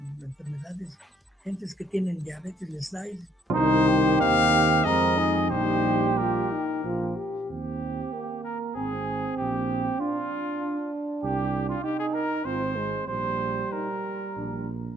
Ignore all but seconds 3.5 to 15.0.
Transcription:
<<
  \new Staff \with { instrumentName = "Trumpet" } { \time 3/4 \key ees \major \tempo 4 = 94 c''4 f''4 ees''4 | c''4 bes'4. r8 | g'4. bes'8 aes'4 | g'4 f'4. r8 |
g'8. f'16 g'16 aes'16 bes'8 c''4 | c''4 bes'4. r8 | }
  \new Staff \with { instrumentName = "Flugelhorn" } { \time 3/4 \key ees \major ees'8 g'4. bes'8 aes'8 | g'2~ g'8 r8 | g'4. bes'8 aes'4 | g'4 f'4. r8 |
g'8. f'16 g'16 aes'16 bes'8 c''4 | c''4 bes'4. r8 | }
  \new Staff \with { instrumentName = "French horn" } { \time 3/4 \key ees \major ees'4 c'4 c'8 ees'8 | ees'4 f'8 ees'8 f'8 g'8 | r4 bes4 c'4 | r4 d'4 d'4 |
r4 ees'4 f'4 | r4 ees'4 d'4 | }
  \new Staff \with { instrumentName = "Euphonium" } { \time 3/4 \key ees \major ees2 aes4 | g4. r8 f8 r8 | c'4 bes4 c'4~ | c'4 d'2~ |
d'4 ees'4 c'8 aes8 | g2~ g8 r8 | }
  \new Staff \with { instrumentName = "Tuba" } { \clef bass \time 3/4 \key ees \major c,4 ees,4 f,4 | bes,,4. r8 bes,,8 r8 | ees,4 r4 aes,,4 | bes,,4 r2 |
c,4 r4 aes,,4 | bes,,4 r4 bes,,4 | }
>>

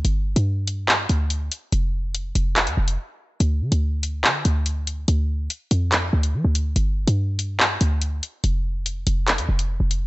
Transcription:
<<
  \new Staff \with { instrumentName = "808-style bass" } { \clef bass \time 4/4 \key g \dorian \tempo 4 = 143 g,,8. g,4.~ g,16 d,4 r8 | f,,4. f,,8. f,16 f,,8 r4 | d,8 d16 d,4~ d,16 d8 d,4. | d,4 r8 f,4 d,8 f16 d,8. |
g,,8. g,4.~ g,16 d,4 r8 | f,,4. f,,8. f,16 f,,8. f,,8. | }
  \new DrumStaff \with { instrumentName = "Drums" } \drummode { \time 4/4 hh8. hh16 r8 hh8 hc8 hh8 hh8 hh8 | hh4 hh8 hh8 <hc hh>16 hh8 hh16 r4 | hh8. hh16 r8 hh8 hc8 hh8 hh8 hh8 | hh4 hh8 hh8 <hc hh>8. hh16 r8 hh8 |
hh8. hh16 r8 hh8 hc8 hh8 hh8 hh8 | hh4 hh8 hh8 <hc hh>16 hh8 hh16 r8 hh8 | }
>>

